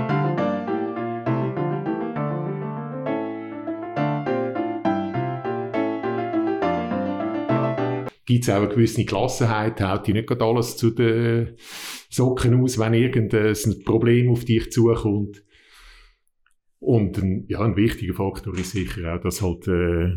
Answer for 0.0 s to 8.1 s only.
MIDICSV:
0, 0, Header, 1, 2, 480
1, 0, Start_track
1, 0, Key_signature, -1, "minor"
1, 0, Tempo, 597015
1, 303, Time_signature, 6, 3, 24, 8
1, 3192, Tempo, 584795
1, 6569, End_track
2, 0, Start_track
2, 0, Title_t, "Grand piano"
2, 0, Program_c, 0, 0
2, 0, Note_on_c, 0, 65, 82
2, 72, Note_on_c, 0, 50, 90
2, 73, Note_on_c, 0, 55, 76
2, 74, Note_on_c, 0, 77, 76
2, 185, Note_off_c, 0, 55, 0
2, 192, Note_on_c, 0, 53, 70
2, 216, Note_off_c, 0, 50, 0
2, 217, Note_off_c, 0, 77, 0
2, 284, Note_off_c, 0, 65, 0
2, 301, Note_on_c, 0, 62, 84
2, 302, Note_off_c, 0, 53, 0
2, 302, Note_on_c, 0, 43, 75
2, 304, Note_on_c, 0, 58, 80
2, 305, Note_on_c, 0, 74, 81
2, 447, Note_off_c, 0, 62, 0
2, 448, Note_off_c, 0, 43, 0
2, 540, Note_on_c, 0, 45, 78
2, 542, Note_on_c, 0, 67, 81
2, 686, Note_off_c, 0, 45, 0
2, 688, Note_off_c, 0, 67, 0
2, 773, Note_on_c, 0, 65, 66
2, 775, Note_on_c, 0, 46, 67
2, 921, Note_off_c, 0, 65, 0
2, 923, Note_off_c, 0, 46, 0
2, 992, Note_off_c, 0, 58, 0
2, 1015, Note_on_c, 0, 64, 85
2, 1016, Note_on_c, 0, 48, 75
2, 1017, Note_on_c, 0, 57, 72
2, 1131, Note_off_c, 0, 57, 0
2, 1137, Note_on_c, 0, 55, 57
2, 1163, Note_off_c, 0, 64, 0
2, 1164, Note_off_c, 0, 48, 0
2, 1252, Note_off_c, 0, 55, 0
2, 1257, Note_on_c, 0, 50, 62
2, 1259, Note_on_c, 0, 65, 63
2, 1260, Note_on_c, 0, 53, 55
2, 1373, Note_off_c, 0, 53, 0
2, 1374, Note_on_c, 0, 55, 63
2, 1405, Note_off_c, 0, 50, 0
2, 1406, Note_off_c, 0, 65, 0
2, 1490, Note_off_c, 0, 55, 0
2, 1493, Note_on_c, 0, 67, 70
2, 1494, Note_on_c, 0, 52, 64
2, 1495, Note_on_c, 0, 57, 58
2, 1612, Note_off_c, 0, 57, 0
2, 1612, Note_on_c, 0, 58, 61
2, 1644, Note_off_c, 0, 52, 0
2, 1644, Note_off_c, 0, 67, 0
2, 1704, Note_off_c, 0, 74, 0
2, 1731, Note_off_c, 0, 58, 0
2, 1734, Note_on_c, 0, 50, 64
2, 1736, Note_on_c, 0, 69, 64
2, 1736, Note_on_c, 0, 74, 57
2, 1738, Note_on_c, 0, 57, 60
2, 1853, Note_on_c, 0, 53, 55
2, 1855, Note_off_c, 0, 57, 0
2, 1973, Note_off_c, 0, 53, 0
2, 1978, Note_on_c, 0, 55, 57
2, 2096, Note_off_c, 0, 55, 0
2, 2104, Note_on_c, 0, 57, 56
2, 2219, Note_off_c, 0, 57, 0
2, 2223, Note_on_c, 0, 58, 47
2, 2340, Note_off_c, 0, 58, 0
2, 2345, Note_on_c, 0, 60, 51
2, 2441, Note_off_c, 0, 50, 0
2, 2441, Note_off_c, 0, 74, 0
2, 2442, Note_off_c, 0, 69, 0
2, 2460, Note_on_c, 0, 61, 64
2, 2461, Note_off_c, 0, 60, 0
2, 2461, Note_on_c, 0, 76, 59
2, 2464, Note_on_c, 0, 45, 64
2, 2464, Note_on_c, 0, 69, 63
2, 2816, Note_off_c, 0, 61, 0
2, 2827, Note_on_c, 0, 62, 50
2, 2947, Note_off_c, 0, 62, 0
2, 2952, Note_on_c, 0, 64, 59
2, 3069, Note_off_c, 0, 64, 0
2, 3074, Note_on_c, 0, 65, 54
2, 3168, Note_off_c, 0, 76, 0
2, 3170, Note_off_c, 0, 45, 0
2, 3170, Note_off_c, 0, 69, 0
2, 3187, Note_on_c, 0, 77, 71
2, 3188, Note_on_c, 0, 62, 90
2, 3189, Note_off_c, 0, 65, 0
2, 3189, Note_on_c, 0, 50, 70
2, 3189, Note_on_c, 0, 57, 74
2, 3339, Note_off_c, 0, 50, 0
2, 3339, Note_off_c, 0, 57, 0
2, 3339, Note_off_c, 0, 62, 0
2, 3432, Note_on_c, 0, 46, 70
2, 3432, Note_on_c, 0, 60, 75
2, 3433, Note_on_c, 0, 67, 89
2, 3582, Note_off_c, 0, 46, 0
2, 3582, Note_off_c, 0, 60, 0
2, 3582, Note_off_c, 0, 67, 0
2, 3669, Note_on_c, 0, 62, 61
2, 3670, Note_on_c, 0, 65, 72
2, 3673, Note_on_c, 0, 45, 61
2, 3821, Note_off_c, 0, 62, 0
2, 3822, Note_off_c, 0, 65, 0
2, 3823, Note_off_c, 0, 45, 0
2, 3892, Note_off_c, 0, 77, 0
2, 3913, Note_on_c, 0, 79, 74
2, 3915, Note_on_c, 0, 43, 72
2, 3915, Note_on_c, 0, 64, 87
2, 4065, Note_off_c, 0, 43, 0
2, 4151, Note_on_c, 0, 65, 75
2, 4153, Note_on_c, 0, 48, 63
2, 4302, Note_off_c, 0, 65, 0
2, 4304, Note_off_c, 0, 48, 0
2, 4401, Note_on_c, 0, 46, 73
2, 4403, Note_on_c, 0, 67, 80
2, 4549, Note_off_c, 0, 46, 0
2, 4551, Note_off_c, 0, 67, 0
2, 4616, Note_off_c, 0, 79, 0
2, 4617, Note_off_c, 0, 64, 0
2, 4641, Note_on_c, 0, 69, 84
2, 4642, Note_on_c, 0, 76, 70
2, 4643, Note_on_c, 0, 45, 75
2, 4644, Note_on_c, 0, 61, 80
2, 4790, Note_off_c, 0, 69, 0
2, 4791, Note_off_c, 0, 45, 0
2, 4884, Note_on_c, 0, 46, 76
2, 4885, Note_on_c, 0, 67, 85
2, 5000, Note_off_c, 0, 67, 0
2, 5005, Note_on_c, 0, 65, 73
2, 5032, Note_off_c, 0, 46, 0
2, 5120, Note_off_c, 0, 65, 0
2, 5130, Note_on_c, 0, 64, 76
2, 5132, Note_on_c, 0, 45, 69
2, 5243, Note_off_c, 0, 64, 0
2, 5244, Note_on_c, 0, 67, 81
2, 5278, Note_off_c, 0, 45, 0
2, 5342, Note_off_c, 0, 76, 0
2, 5343, Note_off_c, 0, 61, 0
2, 5360, Note_off_c, 0, 67, 0
2, 5366, Note_on_c, 0, 41, 71
2, 5366, Note_on_c, 0, 62, 78
2, 5367, Note_on_c, 0, 74, 78
2, 5370, Note_on_c, 0, 65, 93
2, 5481, Note_off_c, 0, 62, 0
2, 5486, Note_on_c, 0, 58, 66
2, 5514, Note_off_c, 0, 41, 0
2, 5600, Note_off_c, 0, 58, 0
2, 5606, Note_on_c, 0, 43, 71
2, 5607, Note_on_c, 0, 60, 69
2, 5721, Note_off_c, 0, 60, 0
2, 5724, Note_on_c, 0, 62, 73
2, 5753, Note_off_c, 0, 43, 0
2, 5839, Note_off_c, 0, 62, 0
2, 5840, Note_on_c, 0, 45, 73
2, 5842, Note_on_c, 0, 64, 74
2, 5957, Note_off_c, 0, 64, 0
2, 5959, Note_on_c, 0, 62, 78
2, 5987, Note_off_c, 0, 45, 0
2, 6059, Note_off_c, 0, 74, 0
2, 6060, Note_off_c, 0, 65, 0
2, 6074, Note_off_c, 0, 62, 0
2, 6080, Note_on_c, 0, 64, 82
2, 6080, Note_on_c, 0, 76, 75
2, 6082, Note_on_c, 0, 48, 74
2, 6082, Note_on_c, 0, 57, 91
2, 6134, Note_off_c, 0, 76, 0
2, 6137, Note_on_c, 0, 74, 66
2, 6192, Note_off_c, 0, 74, 0
2, 6197, Note_on_c, 0, 76, 77
2, 6226, Note_off_c, 0, 64, 0
2, 6227, Note_off_c, 0, 48, 0
2, 6227, Note_off_c, 0, 57, 0
2, 6315, Note_on_c, 0, 62, 90
2, 6316, Note_on_c, 0, 47, 81
2, 6316, Note_on_c, 0, 67, 74
2, 6462, Note_off_c, 0, 47, 0
2, 6462, Note_off_c, 0, 62, 0
2, 6462, Note_off_c, 0, 67, 0
2, 6569, Note_off_c, 0, 76, 0
2, 6569, End_track
0, 0, End_of_file